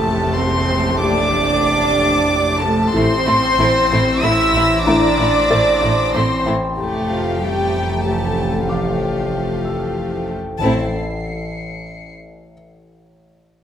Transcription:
Already playing: F1 A1 A3 G4 A4 C5 A5 F6
0.38 C4 C5 C6
1.03 A3 D4 G4 D5 D6
2.61 A3 A4 A5
2.93 A1 A3 C4 E4 C5 C6 E6
3.26 A1 A3 E4 C6
3.58 A1 A3 E4 A#6
3.90 A1 A3 E4
4.22 A1 A3 E4 E5 E6
4.54 A1 A3 E4
4.86 A1 A3 D4 E4 D5 A#5 D6
5.19 A1 A3 E4
5.51 A1 A3 E4 C5 A6
5.82 A1 A3 E4
6.14 A1 A3 C4 E4 C5 C6
6.45 A1 A3 E4 G5
6.77 F1 A1 A3 G4 A4 C5 G5
7.09 F3 F4 F5
7.41 G3 A3 G4 G5
8.05 A3 G4 A4 A5
8.68 F3 A3 F4 G4 F5 D6
9.65 E6
10.60 A1 A3 C4 E4 A4 C5 E5 A5 C7
11.24 C#7

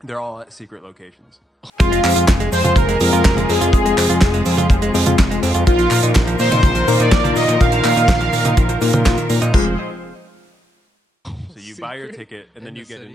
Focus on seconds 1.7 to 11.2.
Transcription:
1.80 F1 C3 F3 G#3 C4 F4 G#4, kick, closed hi-hat, cabasa
1.92 G#3, closed hi-hat
2.04 F2 C4, clap, open hi-hat, cabasa
2.16 F2 F4, closed hi-hat, cabasa
2.28 F1 F3, kick, snare, clap, closed hi-hat, cabasa
2.40 G#3, closed hi-hat
2.52 F2 C4 C5, open hi-hat, cabasa
2.64 F2 F4, closed hi-hat, high tom, cabasa
2.76 F1 F3 A#4, kick, closed hi-hat, high tom, cabasa
2.89 G#3, closed hi-hat
3.00 F2 G#3 C4 F4 G#4, open hi-hat, cabasa
3.13 F2 F4, closed hi-hat, cabasa
3.25 F1 F3, kick, snare, clap, closed hi-hat, cabasa
3.37 G#3, closed hi-hat, high tom
3.49 F2 C4 G#4, open hi-hat, cabasa
3.61 F2 F4, closed hi-hat, cabasa
3.73 F1 F3 G#3 C4 F4 G#4, kick, closed hi-hat, cabasa
3.85 G#3, closed hi-hat
3.97 F2 C4, clap, open hi-hat, cabasa
4.10 F2 F4, closed hi-hat, cabasa
4.21 F1 F3, kick, snare, clap, closed hi-hat, cabasa
4.34 G#3, closed hi-hat
4.45 F2 C4, open hi-hat, cabasa
4.57 F2 F4, closed hi-hat, high tom, cabasa
4.70 F1 F3, kick, closed hi-hat, cabasa
4.82 G#3, closed hi-hat
4.94 F2 G#3 C4 F4 G#4, open hi-hat, cabasa
5.06 F2 F4, closed hi-hat, high tom, cabasa
5.18 F1 F3, kick, snare, clap, closed hi-hat, cabasa
5.31 G#3, closed hi-hat
5.43 F2 C4, open hi-hat, cabasa
5.54 F2 F4, closed hi-hat, cabasa
5.67 A#1 A#2 D#3 A#3 D#4 F4 A#4, kick, closed hi-hat, cabasa
5.79 F3, closed hi-hat
5.91 A#2 A#3, clap, open hi-hat, cabasa
6.03 A#2 D#4, closed hi-hat, cabasa
6.15 A#1 D#3, kick, snare, clap, closed hi-hat, cabasa
6.27 F3, closed hi-hat
6.39 A#2 A#3 C5, open hi-hat, cabasa
6.51 A#2 D#4, closed hi-hat, high tom, cabasa
6.63 A#1 D#3, kick, closed hi-hat, high tom, cabasa
6.75 F3, closed hi-hat
6.88 A#2 A#3 D#4 F4 A#4, open hi-hat, cabasa
7.00 A#2 D#4 D5, closed hi-hat, cabasa
7.12 A#1 D#3, kick, snare, clap, closed hi-hat, cabasa
7.24 F3, closed hi-hat, high tom
7.36 A#2 A#3 D#5, open hi-hat, cabasa
7.48 A#2 D#4, closed hi-hat, cabasa
7.60 A#1 A#2 D#3 A#3 D#4 F4 A#4 F5, kick, closed hi-hat, cabasa
7.72 F3, closed hi-hat
7.84 A#2 A#3, clap, open hi-hat, cabasa
7.97 A#2 D#4, closed hi-hat, cabasa
8.08 A#1 D#3, kick, snare, clap, closed hi-hat, cabasa
8.21 F3, closed hi-hat
8.33 A#2 A#3, open hi-hat, cabasa
8.45 A#2 D#4, closed hi-hat, high tom, cabasa
8.57 A#1 D#3, kick, closed hi-hat, cabasa
8.69 F3, closed hi-hat
8.81 A#2 A#3 D#4 F4 A#4, open hi-hat, cabasa
8.93 A#2 F3, closed hi-hat, high tom, cabasa
9.05 A#1 F4, kick, snare, clap, closed hi-hat, cabasa
9.18 D#3, closed hi-hat
9.30 A#2 A#3, open hi-hat, cabasa
9.42 A#2 D#4, closed hi-hat, cabasa
9.54 F1 F3 G#3 C4 F4 G#4 C5, kick, splash

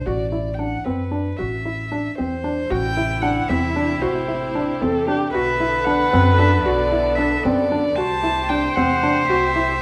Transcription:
0.06 A1 F#4 D5
0.32 E4 D5
0.54 G5
0.59 D4 F#5
0.85 F#2 C4 B4
1.11 D4
1.37 A1 F#4 E5
1.65 E4
1.92 D4
2.18 E2 C4 C5
2.44 D4
2.70 A1 C3 A3 E4 F#4 G4 G5
2.97 E4
3.22 D4 F#5
3.48 E2 C4 E5
3.76 D4
4.01 A1 F#4 C5
4.28 E4
4.55 D4
4.81 E2 C4 A4
5.08 D4 G4
5.33 B1 D3 B3 F#4 A4 B4 E5
5.60 E4
5.85 D4 F#5
6.13 F#2 C4
6.38 D4 E5
6.64 B1 F#4 D5
6.92 E4
7.15 D4 E5
7.44 F#2 C4 D5
7.72 D4
7.96 C2 C3 A3 F#4 G4 C5 A5
8.23 E4
8.49 D4 G5
8.75 E2 C4 F#5
9.03 D4
9.27 C2 F#4 E5
9.56 E4

